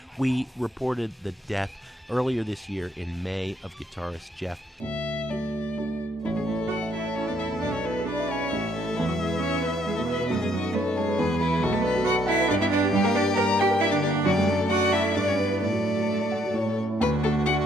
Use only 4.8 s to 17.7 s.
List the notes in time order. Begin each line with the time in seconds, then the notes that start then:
4.82 D2 E5
5.29 F#3 A3 D4 F#4 D5
5.76 F#3 A3 D4 F#4
6.24 A1 E3 E4 C#5
6.35 G#3 C#4 G#4
6.47 A3 E4 A4
6.60 A4
6.68 F#4 A4 C#5 F#5
6.82 E5
6.92 E4 E5 A5
7.05 C#5
7.15 C#4 E4 C#5
7.27 E2 D4 D5
7.38 C#4 E4 E5
7.52 E2
7.60 B1 D4 D5
7.72 C#4 D4 C#5
7.82 B3 E4 B4
7.98 G#4
8.05 D4 B4 D5
8.20 E5
8.28 C#4 C#5 G#5
8.42 D5
8.52 A1 E5
8.64 C#4
8.74 A3 E4 A4
8.88 A4
8.96 E2 E3 E4
9.08 F#3 B3 F#4
9.17 G#3 G#4
9.21 E4
9.32 B4
9.38 C#4 C#5
9.44 E4
9.54 E5
9.62 B3 B4 B5
9.77 B4
9.86 G#3 E4 G#4
9.96 B2 A3 A4
10.07 B3 B4
10.19 B2
10.28 F#2 A3 A4 D#5
10.41 G#3 B3 G#4
10.52 F#3 D#4 F#4
10.63 A4
10.73 A3 A4 B4 C#5
10.86 D#5
10.95 G#3 G#4 A5
11.08 B4
11.18 E2 B4
11.29 B3
11.38 E3 E4 B4
11.52 G#4
11.60 B1 F#3 F#4 A4
11.71 A3 B3 A4
11.82 B3 D4 B4
11.95 F#4
12.04 F#4 B4 F#5
12.16 D5
12.26 E4 E5 F#5
12.39 B4
12.48 G2 D4 G4 D5
12.60 B3 E4 E5
12.70 D4 D5
12.83 G4
12.92 G2 G3 G4
13.04 A#3 A#4
13.15 D4 D5
13.26 G4
13.37 A#4 A#5
13.49 D5
13.59 G4 G5
13.71 A#4
13.80 D4 E4 G4 E5
13.91 D3 D4 D5
14.02 A#3 D4 D5
14.13 D3
14.24 F#2 F#3 F#4 D5
14.36 G3 A3 G4
14.47 A3 D4 A4
14.60 A4
14.69 D4 F#4 D5 F#5
14.81 D5
14.92 E4 E5 A5
15.03 A4
15.14 G2 D4 D5
15.26 G3 C#4 C#5
15.37 B3 D4 B4
15.49 E4
15.61 A2 A3 A4 D5
15.72 F#3
15.84 D4
15.97 F#4
16.08 D4
16.20 D5
16.32 F#5
16.44 F#4
16.54 A2 C#5
16.66 A3
16.78 C#4
16.89 E4
17.00 D2 D4 F#4 B4
17.23 A3 D4 F#4 A4
17.46 A3 D4 F#4 F#5